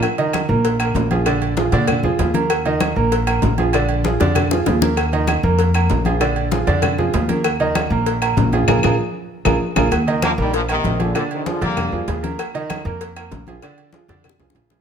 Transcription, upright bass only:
X:1
M:4/4
L:1/8
Q:1/4=194
K:Bbmix
V:1 name="Upright bass" clef=bass
z3 B,,,3 B,,,2- | B,,,3 B,,2 F,, E,,2- | E,,3 B,,,3 B,,,2- | B,,,3 F,,3 E,,2- |
E,,3 F,,3 B,,,2- | B,,,3 F,,3 E,,2- | E,,3 B,,,3 B,,,2 | B,,, B,,, z3 B,,, z B,,, |
E,,3 B,,,3 B,,,2 | z3 F,,2 F,, E,,2 | z3 F,,3 B,,,2 | z3 F,,2 C,, B,,,2 |]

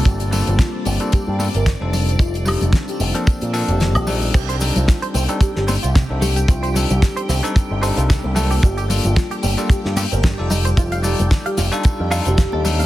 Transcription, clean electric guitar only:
X:1
M:4/4
L:1/16
Q:"Swing 16ths" 1/4=112
K:Cdor
V:1 name="Clean electric guitar"
z16 | z16 | C c z3 c C C z2 c F C, z A, G | C c z3 c C C z2 c F C, z A, G |
G, G z3 G G, G, z2 G C G,, z E c | F f z3 f F F z2 f C F A F, f |]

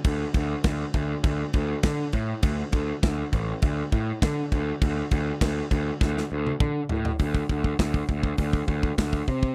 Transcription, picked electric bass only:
X:1
M:4/4
L:1/8
Q:1/4=101
K:none
V:1 name="Picked electric bass" clef=bass
D,, D,, D,, D,, D,, D,, D, A,, | D,, D,, D,, A,,, D,, A,, D, D,, | D,, D,, D,, D,, D,, D,, D, A,, | D,, D,, D,, D,, D,, D,, D,, C, |]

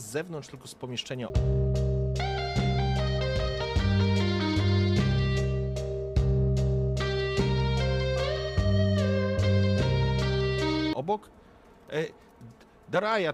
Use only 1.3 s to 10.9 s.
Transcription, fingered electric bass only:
X:1
M:12/8
L:1/8
Q:3/8=50
K:Cm
V:1 name="Fingered electric bass" clef=bass
C,,3 C,,3 G,,2 G,, C,,3 | C,,3 C,,3 G,,2 G,, C,,3 |]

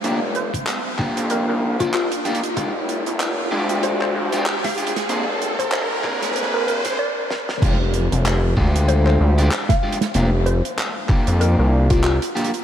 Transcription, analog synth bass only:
X:1
M:4/4
L:1/16
Q:"Swing 16ths" 1/4=95
K:Fdor
V:1 name="Analog synth bass" clef=bass
F,,,3 z4 F,,2 C,,4 z3 | F,,,3 F,,,3 D,,4 D,,2 z4 | F,,,3 F,,,2 F,,,4 F,,,3 z4 | F,,,3 F,,,3 D,,4 D,,2 z4 |
F,,,3 z4 F,,2 C,,4 z3 |]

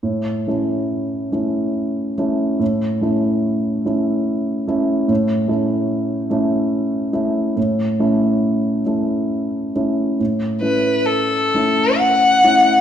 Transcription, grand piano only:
X:1
M:3/4
L:1/8
Q:1/4=70
K:A
V:1 name="Grand piano"
A,, [A,CE]2 [A,CE]2 [A,CE] | A,, [A,CE]2 [A,CE]2 [A,CE] | A,, [A,CE]2 [A,CE]2 [A,CE] | A,, [A,CE]2 [A,CE]2 [A,CE] |
A,, [A,CE]2 [A,CE]2 [A,CE] |]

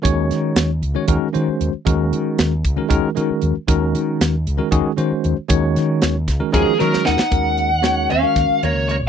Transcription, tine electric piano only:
X:1
M:7/8
L:1/16
Q:1/4=116
K:Ebdor
V:1 name="Tine electric piano"
[E,A,DGd]4- [E,A,DGd] z2 [E,A,DGd] [E,A,DGB] z [E,A,DGc]3 z | [E,A,DGB]4- [E,A,DGB] z2 [E,A,DGB] [E,A,DGB] z [E,A,DGB]3 z | [E,A,DGB]4- [E,A,DGB] z2 [E,A,DGB] [E,A,DGA] z [E,A,DGc]3 z | [E,A,DGd]4- [E,A,DGd] z2 [E,A,DGB] [E,A,DGB] z [E,A,DGB]3 z |
[E,A,DGB]3 z [E,A,DGd]2 z [E,A,DGB]6 z |]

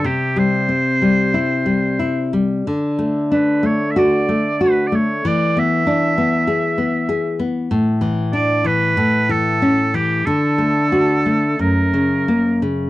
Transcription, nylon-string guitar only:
X:1
M:4/4
L:1/8
Q:1/4=93
K:D
V:1 name="Nylon-string guitar"
=C, G, =C G, E G, E G, | D, A, D A, F A, F A, | E, B, D B, ^G B, G B, | A,, E, D E, A,, E, C E, |
D, A, F A, F,, C, ^A, C, |]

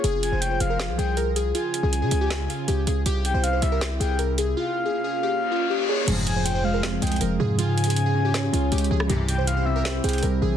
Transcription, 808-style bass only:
X:1
M:4/4
L:1/16
Q:1/4=159
K:Fm
V:1 name="808-style bass" clef=bass
F,,,3 F,,,3 F,,,3 C,, C,,6 | z3 C,,2 D, D,,4 z2 D,,2 D,,2 | C,,3 C,,3 C,,4 C,,6 | z16 |
F,,,8- F,,,2 C,,2 F,,,2 A,,2- | A,,8- A,,2 D,,2 D,,2 D,,2 | C,,8- C,,2 C,,2 C,,2 B,,,2 |]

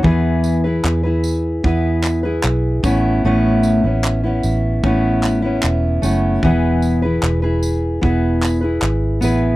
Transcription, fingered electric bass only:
X:1
M:4/4
L:1/16
Q:1/4=75
K:E
V:1 name="Fingered electric bass" clef=bass
E,,4 E,,4 E,,4 B,,,2 A,,,2 | A,,,3 A,,,3 A,,,2 A,,,4 E,,,2 F,,,2 | E,,,4 E,,,4 E,,,4 G,,,2 A,,,2 |]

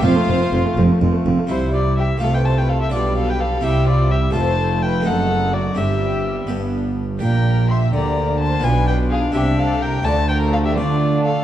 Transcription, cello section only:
X:1
M:6/8
L:1/8
Q:3/8=84
K:F
V:1 name="Cello section" clef=bass
F,, F,, F,, F,, F,, F,, | [K:C] C,3 C,3 | B,,3 C,3 | F,,3 ^F,,3 |
G,,3 G,,3 | [K:Gdor] B,,3 D,3 | =B,,3 C,3 | D,3 D3 |]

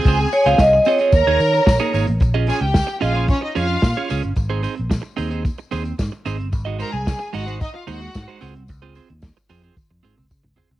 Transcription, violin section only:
X:1
M:4/4
L:1/16
Q:1/4=111
K:Ab
V:1 name="Violin section"
[Aa]6 z2 [Bb]6 z2 | z2 [Aa] [Gg]3 [Ff]2 [Dd] [Ee] [Ff]4 z2 | z16 | z2 [Bb] [Aa]3 [_G_g]2 [Ee] [Ff] [Gg]4 z2 |
z16 |]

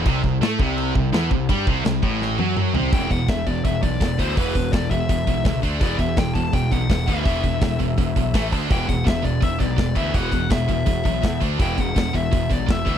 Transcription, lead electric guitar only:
X:1
M:4/4
L:1/8
Q:1/4=166
K:Em
V:1 name="Lead electric guitar"
z8 | z8 | g f e d e d2 c | B2 d e4 z |
d e g a g f2 e- | e6- e z | g f e d e d2 e | f2 e e4 z |
g f2 e2 d e2 |]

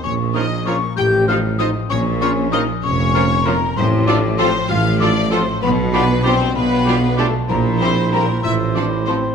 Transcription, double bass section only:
X:1
M:6/8
L:1/8
Q:3/8=64
K:Bbdor
V:1 name="Double bass section" clef=bass
B,,,3 =A,,,3 | B,,,3 F,,,3 | [K:Flyd] A,,,3 A,,,3 | B,,,3 B,,,3 |
_B,,,3 A,,,3 |]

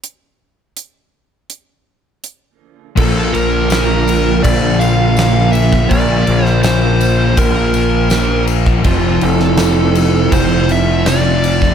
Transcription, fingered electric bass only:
X:1
M:4/4
L:1/8
Q:1/4=82
K:Bblyd
V:1 name="Fingered electric bass" clef=bass
z8 | B,,, B,,,3 B,,,4 | B,,, B,,,3 B,,,4 | F,,, F,,,3 F,,,4 |]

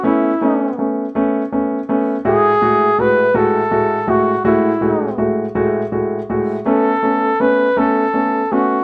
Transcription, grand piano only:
X:1
M:6/8
L:1/8
Q:3/8=54
K:A
V:1 name="Grand piano"
[A,B,C] [A,B,C] [A,B,C] [A,B,C] [A,B,C] [A,B,C] | [A,,G,A,F] [A,,G,A,F] [A,,G,A,F] [A,,G,A,F] [A,,G,A,F] [A,,G,A,F] | [A,,G,A,F] [A,,G,A,F] [A,,G,A,F] [A,,G,A,F] [A,,G,A,F] [A,,G,A,F] | [A,B,C] [A,B,C] [A,B,C] [A,B,C] [A,B,C] [A,B,C] |]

